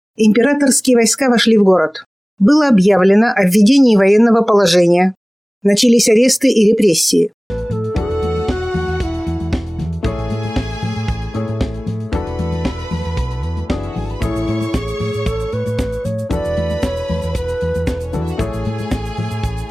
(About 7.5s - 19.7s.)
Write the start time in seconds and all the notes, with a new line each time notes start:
Already playing: A1 G#3 A3 E4 B4 C#5 A5
7.58 closed hi-hat
7.70 A2 A4, closed hi-hat, muted conga, low conga
7.84 closed hi-hat
7.94 E1 E3 D4 F#4 A4 F#5, kick, closed hi-hat, low conga
7.99 A4
8.10 E1, closed hi-hat
8.22 E2, closed hi-hat, high conga
8.36 closed hi-hat, high conga
8.48 E1 F#4, kick, snare, muted conga
8.63 closed hi-hat
8.74 E2, open hi-hat, muted conga, high conga, low conga
8.88 E2, closed hi-hat
9.00 E1 E4, kick, closed hi-hat
9.14 closed hi-hat
9.26 E2, closed hi-hat, muted conga
9.40 E2, closed hi-hat, high conga
9.53 E1, kick, snare, muted conga
9.66 closed hi-hat
9.78 E2, snare, closed hi-hat, muted conga, low conga
9.93 closed hi-hat
10.03 A1 A3 E4 G#4 C#5 G#5, kick, closed hi-hat, muted conga, low conga
10.18 A1, closed hi-hat
10.30 A2, closed hi-hat, high conga
10.43 closed hi-hat, high conga
10.56 A1, kick, snare, muted conga
10.70 closed hi-hat
10.82 A2, open hi-hat, muted conga, high conga, low conga
10.96 A2, closed hi-hat
11.08 A1, kick, closed hi-hat
11.22 closed hi-hat
11.34 A2 A3 E4 G#4 C#5, closed hi-hat, muted conga
11.48 A2, closed hi-hat, high conga
11.61 A1, kick, snare, muted conga
11.74 closed hi-hat
11.86 A2, snare, closed hi-hat, muted conga, low conga
12.00 closed hi-hat
12.12 E1 E3 D4 F#4 A4 B4 B5, kick, closed hi-hat, muted conga, low conga
12.27 E1, closed hi-hat
12.39 E2, closed hi-hat, muted conga, high conga
12.52 closed hi-hat, high conga
12.65 E1, kick, snare, muted conga
12.79 closed hi-hat
12.91 E2, open hi-hat, muted conga, high conga, low conga
13.05 E2, closed hi-hat
13.17 B1, kick, closed hi-hat, muted conga
13.31 closed hi-hat
13.43 E2, closed hi-hat
13.57 closed hi-hat, high conga
13.69 F#1 E3 D4 F#4 G#4 D5, kick, snare
13.79 E4 E5
13.83 closed hi-hat
13.88 F#4 F#5
13.96 G#1 G#4 G#5, open hi-hat, muted conga, low conga
14.05 A4 A5
14.10 B4 B5, closed hi-hat
14.20 A1 A3 E4 G#4 C#5 C#6, kick, closed hi-hat, low conga, shaker
14.36 A1, closed hi-hat, shaker
14.48 A2, closed hi-hat, high conga
14.61 closed hi-hat, high conga, shaker
14.74 A1 G#4, kick, snare, shaker
14.88 closed hi-hat, shaker
14.99 A2, open hi-hat, muted conga, high conga, low conga
15.14 A2, closed hi-hat, shaker
15.26 A1 A4, kick, closed hi-hat, muted conga, shaker
15.40 closed hi-hat, shaker
15.52 A2 B4, closed hi-hat, muted conga
15.66 A2, closed hi-hat, high conga, shaker
15.78 A1, kick, snare, muted conga, shaker
15.92 closed hi-hat, shaker
16.05 A2 C#5, closed hi-hat, low conga, shaker
16.19 closed hi-hat, shaker
16.29 E1 E3 D4 F#4 A4 B4 D5 B5, kick, closed hi-hat, muted conga, low conga, shaker
16.45 E1, closed hi-hat, shaker
16.57 E2, closed hi-hat, muted conga, high conga
16.70 closed hi-hat, high conga, shaker
16.82 E1 C#5, kick, snare, muted conga, shaker
16.96 closed hi-hat, shaker
17.08 E2, open hi-hat, high conga, low conga
17.22 E2, closed hi-hat, shaker
17.30 C#5
17.35 E1 B4, kick, closed hi-hat, shaker
17.48 closed hi-hat, shaker
17.61 E2, closed hi-hat, muted conga
17.74 E2, closed hi-hat, high conga, shaker
17.87 E1 A3 A4, kick, snare, shaker
17.95 B3 B4
18.01 closed hi-hat, shaker
18.05 C#4 C#5
18.12 E2 E3 D4 F#4 A4 D5, closed hi-hat, muted conga, low conga, shaker
18.21 E4 E5
18.27 F#4 F#5, closed hi-hat, shaker
18.38 A1 A3 E4 G#4 C#5 G#5, kick, closed hi-hat, muted conga, low conga, shaker
18.53 A1, closed hi-hat, shaker
18.65 A2, closed hi-hat, muted conga, high conga
18.78 closed hi-hat, high conga, shaker
18.91 A1, kick, snare, muted conga, shaker
19.05 closed hi-hat, shaker
19.17 A2, open hi-hat, muted conga, high conga, low conga
19.31 A2, closed hi-hat, shaker
19.43 A1, kick, closed hi-hat, shaker
19.57 closed hi-hat, shaker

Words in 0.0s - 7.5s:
императорские войска вошли в город. Было объявлено о введении военного положения. Начались аресты и репрессии.